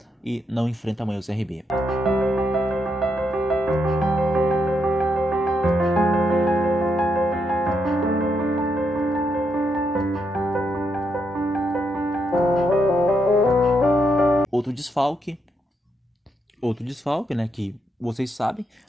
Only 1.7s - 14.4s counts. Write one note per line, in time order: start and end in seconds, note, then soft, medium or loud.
1.72 3.63 C2 soft
1.72 1.98 C5 soft
1.89 2.15 G4 soft
2.05 2.57 G3 soft
2.05 2.32 E5 soft
2.21 2.47 C5 soft
2.38 2.64 G4 soft
2.54 2.80 E5 soft
2.71 2.96 C5 soft
2.86 3.11 G4 soft
3.02 3.27 E5 soft
3.17 3.44 C5 soft
3.33 3.60 G4 soft
3.50 3.67 E5 soft
3.67 5.59 D#2 soft
3.67 3.95 C5 soft
3.84 4.12 G4 soft
4.01 4.54 G3 soft
4.01 4.28 G5 soft
4.18 4.44 C5 soft
4.35 4.86 C4 soft
4.35 4.61 G4 soft
4.51 4.77 G5 soft
4.67 4.93 C5 soft
4.84 5.09 G4 soft
5.00 5.25 G5 soft
5.16 5.41 C5 soft
5.32 5.64 C4 soft
5.32 5.57 G4 soft
5.47 5.63 G5 soft
5.63 7.62 F2 soft
5.63 5.90 C5 soft
5.80 6.06 F4 soft
5.96 6.50 G#3 soft
5.96 6.23 G#5 soft
6.14 6.40 C5 soft
6.30 6.84 C4 soft
6.30 6.57 F4 soft
6.47 6.74 G#5 soft
6.64 6.91 C5 soft
6.81 7.08 F4 soft
6.99 7.25 G#5 soft
7.16 7.42 C5 soft
7.32 7.67 C4 soft
7.32 7.60 F4 soft
7.49 7.67 G#5 soft
7.66 9.90 F#2 soft
7.66 7.95 C5 soft
7.85 8.14 D4 soft
8.03 8.61 A3 soft
8.03 8.32 A5 soft
8.21 8.50 C5 soft
8.39 8.94 D4 soft
8.58 8.88 A5 soft
8.77 9.07 C5 soft
8.96 9.26 D4 soft
9.15 9.46 A5 soft
9.34 9.66 C5 soft
9.54 9.94 D4 soft
9.75 9.95 A5 soft
9.95 12.29 G2 soft
9.95 10.27 B4 soft
10.15 10.47 D4 soft
10.35 10.98 G3 soft
10.35 10.66 G5 soft
10.55 10.86 B4 soft
10.75 11.06 D4 soft
10.94 11.26 G5 soft
11.14 11.46 B4 soft
11.35 11.66 D4 soft
11.55 11.86 G5 soft
11.75 12.06 B4 soft
11.95 12.25 D4 soft
12.14 12.33 G5 soft
12.32 12.69 C1 soft
12.32 12.70 C2 soft
12.32 12.71 F3 medium
12.70 12.91 G3 soft
12.70 13.04 G4 soft
12.70 13.04 C5 soft
12.70 13.05 D#5 soft
12.89 13.10 F3 soft
13.08 13.29 G3 soft
13.08 13.41 G4 soft
13.08 13.42 C5 soft
13.08 13.42 D#5 soft
13.27 13.46 G#3 soft
13.45 13.81 B1 soft
13.45 13.81 B2 soft
13.45 13.83 B3 medium
13.81 14.45 D4 medium
13.81 14.14 G4 soft
13.81 14.14 D5 soft
13.81 14.15 F5 soft
14.18 14.45 G4 soft
14.18 14.45 D5 soft
14.18 14.45 F5 soft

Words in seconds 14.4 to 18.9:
Outro desfalque, outro desfalque, né, que vocês sabem,